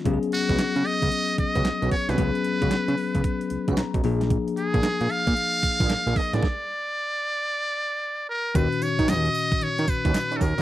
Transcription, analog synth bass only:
X:1
M:4/4
L:1/16
Q:"Swing 16ths" 1/4=113
K:Dbmix
V:1 name="Analog synth bass" clef=bass
D,, z2 D,, D, D, z D,, z2 D,, D,, C,, C,, z =C,, | D,, z2 D,, D, D, z D,, z2 D,, D,, C,, C,, B,,,2- | B,,, z2 B,,, B,, B,, z B,, z2 B,,, B,,, B,,, B,,, z =A,,, | z16 |
E,, z E, E, E,,2 z2 E, E, z E,, z2 E,, z |]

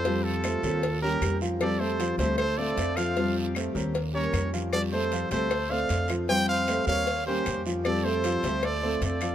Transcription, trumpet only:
X:1
M:4/4
L:1/8
Q:1/4=154
K:F
V:1 name="Trumpet"
c A4 B2 z | d c2 c c d2 f- | f z4 _d2 z | d c2 c2 f2 z |
g f2 f2 c2 z | d c3 d2 d2 |]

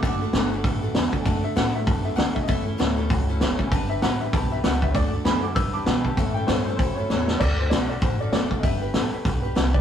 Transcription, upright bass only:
X:1
M:4/4
L:1/8
Q:"Swing" 1/4=195
K:D
V:1 name="Upright bass" clef=bass
F,,,2 G,,,2 A,,,2 E,, z | F,,2 A,,2 F,,2 =F,,2 | E,,2 D,,2 C,,2 F,,,2 | G,,,2 A,,,2 B,,,2 C,,2 |
D,,2 F,,2 G,,2 B,,2 | A,,2 G,,2 F,,2 E,,2 | D,,2 B,,,2 A,,,2 F,,,2 | G,,,2 A,,, z B,,,2 =C,,2 |]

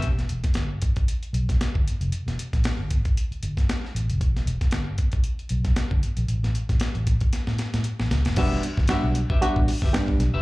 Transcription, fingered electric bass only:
X:1
M:4/4
L:1/16
Q:"Swing 16ths" 1/4=115
K:Em
V:1 name="Fingered electric bass" clef=bass
E,,,2 E,,, z G,,,2 z4 B,,,2 z G,,, z =F,,, | z E,,, z A,,, z G,,,2 z3 G,,, z3 A,,, =F,,, | E,,,2 E,,, z G,,,2 z4 B,,,2 z G,,, z ^A,,, | A,,, A,,, z A,,, z A,,,2 z2 A,, z A,, z A,,, ^C,, =F,,, |
E,,,2 z G,,, z B,,,2 z2 A,,, z G,,, z2 B,,, =F,,, |]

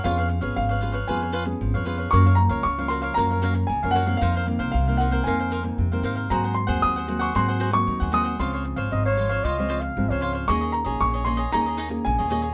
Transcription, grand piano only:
X:1
M:4/4
L:1/16
Q:1/4=115
K:Db
V:1 name="Grand piano"
f4 f4 a4 z4 | d'2 b2 d'2 c'2 b4 a2 g2 | f4 f2 g2 a4 z4 | b2 c'2 e'3 d' c'3 d'3 e'2 |
c'8 z8 | d'2 b2 d'2 c'2 b4 a4 |]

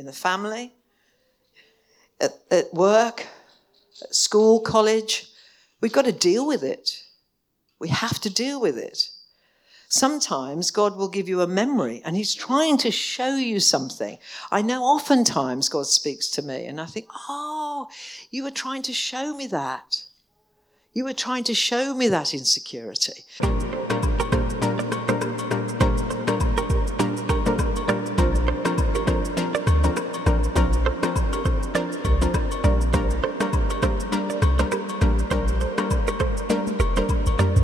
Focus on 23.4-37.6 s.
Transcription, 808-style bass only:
X:1
M:4/4
L:1/16
Q:"Swing 16ths" 1/4=101
K:Gm
V:1 name="808-style bass" clef=bass
z16 | z16 | B,,,3 z6 z D,,2 z2 A,,,2 | B,,,3 z6 z C,,2 z2 B,,,2- |
B,,,3 z6 z C,,2 z2 A,,,2 | B,,,3 z6 z F,,,2 z G,,, z A,,, |]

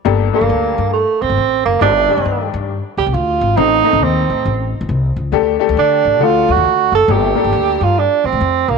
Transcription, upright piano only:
X:1
M:4/4
L:1/8
Q:"Swing" 1/4=137
K:Gm
V:1 name="Upright piano"
[B,DGA] [B,DGA]3 z4 | [DEGc] [E,DGd]3 z4 | [CEAc] [B,CEAe]3 z4 | [A,DGA] [A,DGA]3 [A,D^FA]3 z |
[B,DGA] [B,DGA]3 z4 |]
V:2 name="Upright piano" clef=bass
G,,3 z4 z | G,,3 z4 z | A,,3 z4 z | D,3 z D,3 z |
G,,3 z4 z |]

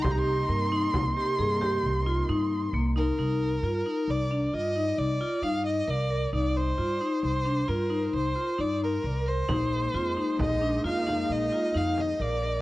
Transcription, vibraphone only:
X:1
M:7/4
L:1/8
Q:1/4=133
K:Cm
V:1 name="Vibraphone"
G2 B E2 G A G2 F E2 B, E | E2 F E2 D F E2 F E2 B B | E2 F E2 D F E2 F E2 B B | E2 F E2 D F E2 F E2 B B |]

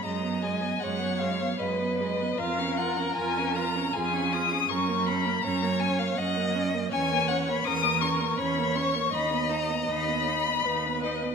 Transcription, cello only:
X:1
M:3/4
L:1/8
Q:1/4=79
K:C#mix
V:1 name="Cello" clef=bass
F,,2 F,,2 F,,2 | E,,2 E,,2 E,,2 | F,,2 F,,2 F,,2 | =E,,2 E,,2 E,,2 |
D,,2 D,,2 D,,2 |]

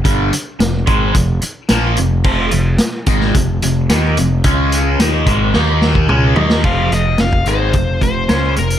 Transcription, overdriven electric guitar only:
X:1
M:4/4
L:1/8
Q:1/4=109
K:Fm
V:1 name="Overdriven electric guitar" clef=bass
[G,,=D,G,] z [F,,C,] [A,,E,A,] [F,,C,] z [B,,F,B,] [F,,C,] | [F,,C,F,] [F,,C,] z [A,,E,A,] [F,,C,] [F,,C,] [E,B,E] [F,,C,] | [D,A,D]2 [E,B,E] [A,,E,A,] [E,B,E]2 [D,A,D] [E,B,E] | [F,,C,F,] [F,,C,] [F,,C,] [A,,E,A,] [F,,C,] [F,,C,] [D,A,D] [F,,C,] |]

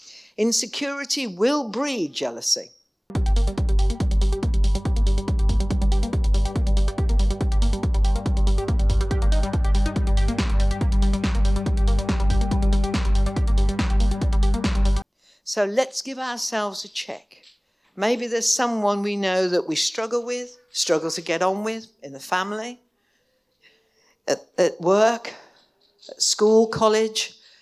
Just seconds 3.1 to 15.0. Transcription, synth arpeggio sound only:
X:1
M:4/4
L:1/16
Q:1/4=141
K:Gm
V:1 name="Synth arpeggio sound" clef=bass
G, G B, G, G, G, G B, G, G, G, G B, G, G, G, | G B, G, G, G, G B, G, G, G, G B, G, G, G, G | B, G, G, G, G B, G, G, G, G B, G, G, G, G B, | G, G, G, G B, G, G, G, G B, E G, F, G G, E |
G, G, G B, G, G, G, G B, G, G, G, G B, G, G, | G, G B, G, G, G, G B, G, G, G, G B, G, G, G, | G B, G, G, G, G B, G, G, G, G B, G, G, G, G |]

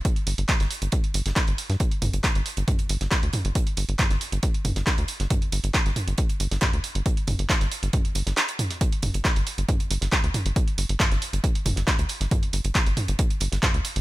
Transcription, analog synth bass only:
X:1
M:4/4
L:1/16
Q:1/4=137
K:Cdor
V:1 name="Analog synth bass" clef=bass
z2 G,,, G,,, z G,,, z G,,, z2 G,,, G,,, z G,,, z G,, | z2 G,,, G,,, z G,,, z G,,, z2 G,,, G,,, z D,, z G,,, | z2 G,,, G,,, z G,,, z G,,, z2 G,,, G,,, z D,, z G,,, | z2 G,,, G,,, z G,,, z G,,, z2 G,,, G,,, z D,, z G,,, |
z2 G,,, G,,, z G,,, z G,,, z2 G,,, G,,, z4 | z2 G,,, G,,, z G,,, z G,,, z2 G,,, G,,, z D,, z G,,, | z2 G,,, G,,, z G,,, z G,,, z2 G,,, G,,, z D,, z G,,, | z2 G,,, G,,, z G,,, z G,,, z2 G,,, G,,, z D,, z G,,, |]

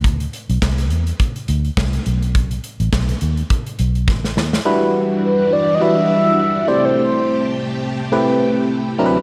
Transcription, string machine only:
X:1
M:4/4
L:1/8
Q:"Swing 16ths" 1/4=104
K:Em
V:1 name="String machine"
z8 | z8 | [E,G,DF]6- [E,G,DF] [C,A,G]- | [C,A,G]6- [C,A,G] [D,,E,CF] |]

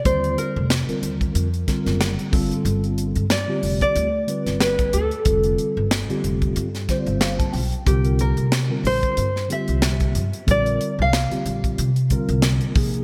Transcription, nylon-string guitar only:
X:1
M:4/4
L:1/16
Q:"Swing 16ths" 1/4=92
K:Cm
V:1 name="Nylon-string guitar"
c2 B12 z2 | z4 d3 d4- d =B2 =A2- | =A12- A2 z2 | G2 B4 c4 =e6 |
d3 f8- f3 z2 |]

